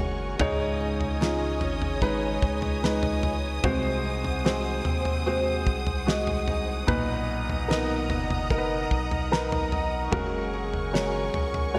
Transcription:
Already playing: F#1 F#3 G#3 C#4 F#4 G#4 A#4 C#5 F#5 G#5 C#6
0.00 F#4
0.39 C#2 G#2 C#3 G#3 D#4 C#5 D#5 D#6, kick, floor tom
0.80 D#4
1.01 floor tom
1.21 G#3 C#4 D#4 F4 G#4, snare
1.61 G#1 C#4, floor tom
1.82 floor tom
2.01 G#3 C#4 D#4 G#4 B4, kick
2.42 C#2, kick
2.62 floor tom
2.83 G#3 D#4 B4, snare
3.03 floor tom
3.23 D#4, floor tom
3.63 C2 C3 G#3 F#4 C5 F#5, kick, floor tom
4.04 D#4
4.24 floor tom
4.44 G#3 C4 D#4 F#4 G#4 C5, snare
4.85 D#2 C4, floor tom
5.05 floor tom
5.26 G#3 C4 D#4 F#4 G#4 C5
5.67 C2, kick
5.87 floor tom
6.06 G#3 F#4 D#5, snare
6.27 floor tom
6.48 D#4, floor tom
6.87 B1 A#2 B2 D#4 B4 D#5 A#5, kick, floor tom
7.29 D#4
7.49 floor tom
7.68 B3 D#4 A#4 B4, snare
8.10 F#1 B3, floor tom
8.30 floor tom
8.50 B3 D#4 A#4, kick
8.58 B4
8.91 B1, kick
9.11 floor tom
9.32 D#4 A#4 B4 A#5, snare
9.52 floor tom
9.72 D#4 D#5, floor tom
10.11 F#1 C#3 F#3 G#3 F#4 A#4 G#5 C#6, kick, floor tom
10.53 G#4
10.73 floor tom
10.93 G#3 C#4 F#4 G#4 A#4 C#5, snare
11.34 C#2 C#4, floor tom
11.54 floor tom
11.74 G#3 C#4 F#4 C#5

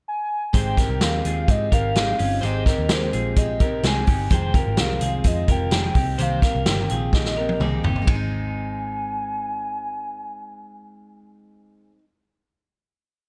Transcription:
0.08 G#5
0.53 G#1 G#3 C4 D#4 G4 G#4 C5 G5, kick, closed hi-hat
0.76 C4 D#4 G4 A#4, kick, snare, closed hi-hat
0.89 C2
1.01 D#2 G#3 C4 D#4 G4 F5, snare, closed hi-hat
1.25 D#2 F4 G#4, closed hi-hat
1.48 G#2 G#3 C4 D#4 G4 D#5, kick, closed hi-hat
1.72 G#1 C4 D#4 G4 A#4 F5, kick, closed hi-hat
1.95 G#3 C4 D#4 G4 G#4, snare, closed hi-hat
2.18 G1 C4 C#4 D#4 F4 G4, open hi-hat
2.41 G#1 G#3 C4 D#4 G4 G#4 C5 D#5, closed hi-hat
2.66 C4 D#4 G4 A#4, kick, snare, closed hi-hat
2.78 D#2
2.89 D#2 G#3 C4 D#4 G4 C5, snare, closed hi-hat
3.13 A#1 F4 G#4, closed hi-hat
3.36 G#3 C4 D#4 G4 D#5, kick, closed hi-hat
3.60 C4 D#4 G4 A#4, kick, closed hi-hat
3.83 C2 G#3 C4 D#4 G4 G#4 G#5, snare, closed hi-hat
4.07 G1 C4 D#4 G4, kick, open hi-hat
4.30 F1 F2 C3 D#3 G#3 C4 F4 G#4 C5, kick, closed hi-hat
4.34 G5
4.53 D#3 G#3 C4 F4 G4 A#4, kick, closed hi-hat
4.67 G#1
4.77 C2 F2 C3 D#3 G#3 C4 F4 F5, snare, closed hi-hat
5.01 C2 F4 G#4, closed hi-hat
5.24 F2 D#3 G#3 C4 F4 D#5, kick, closed hi-hat
5.48 F1 D#3 G#3 C4 F4 G4 A#4 G5, kick, closed hi-hat
5.71 F2 C3 D#3 G#3 C4 F4 G#4, snare, closed hi-hat
5.95 C2 A#3 C4 D#4 G4, kick, open hi-hat
6.18 C2 C3 D#3 A#3 C4 G4 C5 F5, closed hi-hat
6.42 A#3 C4 G4 A#4, kick, snare, closed hi-hat
6.55 C2
6.66 G1 C3 D#3 A#3 C4 G4 G5, snare, closed hi-hat
6.90 A#1 F4 G#4, closed hi-hat
7.13 D#3 A#3 C4 G4 D#5, kick, snare
7.25 snare
7.37 A#3 C4 G4 A#4
7.49 high tom
7.60 C2 C3 D#3 A#3 C4 D#4 G4 G#4, mid tom
7.83 G1 A#3 C4 D#4 G4, floor tom
7.96 floor tom
8.02 G#3
8.07 G#1 C4 D#4 G#5, kick, ride bell
8.15 D#4

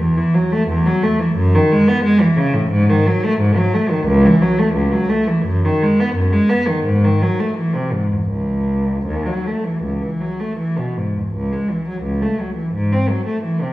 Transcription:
0.00 E2
0.17 E3
0.34 F#3
0.52 A3
0.69 E2
0.86 F#3
1.03 A3
1.20 E3
1.36 F#2
1.55 D#3
1.71 G#3
1.88 B3
2.04 G#3
2.21 E3
2.37 C#3
2.54 A2
2.71 G#2
2.89 D#3
3.07 F#3
3.24 A3
3.40 G#2
3.57 F#3
3.74 A3
3.90 D#3
4.07 C#2
4.25 E3
4.42 F#3
4.59 A3
4.74 C#2
4.92 F#3
5.09 A3
5.27 E3
5.46 F#2
5.65 D#3
5.82 G#3
6.00 B3
6.15 F#2
6.33 G#3
6.49 B3
6.68 D#3
6.86 G#2
7.04 D#3
7.22 F#3
7.40 A3
7.57 E3
7.75 C3
7.93 G#2
8.12 E2
8.30 C#2
9.06 D#2
9.26 F#3
9.47 A3
9.64 E3
9.84 C#2
10.02 E3
10.21 F#3
10.40 A3
10.58 E3
10.79 B2
10.98 G#2
11.16 E2
11.34 C#2
11.53 G#3
11.71 E3
11.88 F#3
12.04 C#2
12.22 A3
12.40 F#3
12.56 E3
12.74 G#2
12.93 C4
13.10 F#3
13.27 A3
13.43 E3
13.62 C3

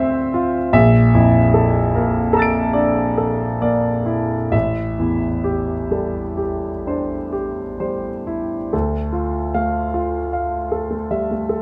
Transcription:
Already playing: D2 C4 C5 D5 E5
0.34 F4
0.73 A#1 E5
1.15 F2 E4
1.54 A4
1.95 A#3 A#4
2.33 A4 A#5 E6
2.39 A6 D7
2.73 D4 D5
3.18 A4
3.61 A#3 D5
4.06 E4
4.52 A1 E5
4.99 E2 E4
5.44 G4
5.91 G3 A4
6.37 G4
6.87 D4 C5
7.32 G4
7.80 G3 C5
8.27 E4
8.73 D2 A4
9.12 F4
9.54 A3 F5
9.94 F4
10.33 F5
10.72 A4
10.91 A3
11.11 G3 E5
11.31 A3
11.49 A4

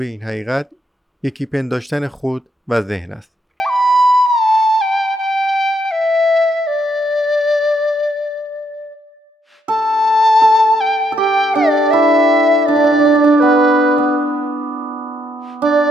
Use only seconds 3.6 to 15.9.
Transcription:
3.66 B5 D6
4.26 A5
4.81 G5
5.18 G5
5.85 G5
5.91 E5
6.67 D5
9.68 A4 A5
10.42 A4
10.81 G5
11.12 A4
11.17 G4 G5
11.55 D4 D5
11.91 E4 E5
12.62 D5 E5
12.68 D4
12.76 D4
12.84 D4
12.92 D4
12.99 D4
13.05 D4
13.15 D4
13.24 D4
13.40 B3 B4
13.98 B3
15.62 D4 D5

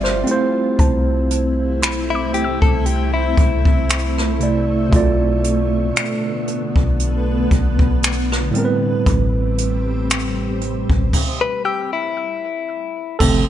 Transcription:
Already playing: G1 G3 C4 F4 A4 D5 E5
0.04 C5, cross-stick
0.24 A3 C4 E4, closed hi-hat
0.29 E4 C5
0.79 C2 A5, kick, closed hi-hat
1.31 closed hi-hat
1.82 B1 B5, finger snap, closed hi-hat
2.10 E4
2.15 D6
2.23 C2
2.34 G4, closed hi-hat
2.44 E6
2.62 C2 A4, kick
2.86 G4, closed hi-hat
3.14 E4
3.37 C2, kick, closed hi-hat
3.65 C2, kick
3.89 finger snap, closed hi-hat
4.18 cross-stick
4.39 C3 A3 E4 D5, closed hi-hat
4.89 B1 B2 D3 A3 B3, kick, closed hi-hat
4.94 F4 D5
5.44 closed hi-hat
5.96 finger snap, closed hi-hat
6.48 closed hi-hat
6.76 B1, kick
7.00 closed hi-hat
7.51 B1, kick, closed hi-hat
7.79 B1, kick
8.03 finger snap, closed hi-hat
8.32 cross-stick
8.51 A2 G3 C4, closed hi-hat
8.56 C4 A#4
8.65 B4
9.06 A1, kick, closed hi-hat
9.58 closed hi-hat
10.10 finger snap, closed hi-hat
10.61 closed hi-hat
10.90 A1, kick
11.13 kick, crash
11.41 B4
11.65 G4 E6
11.93 E4
13.19 G1 C3 F3 A3 C4 A4, kick, crash

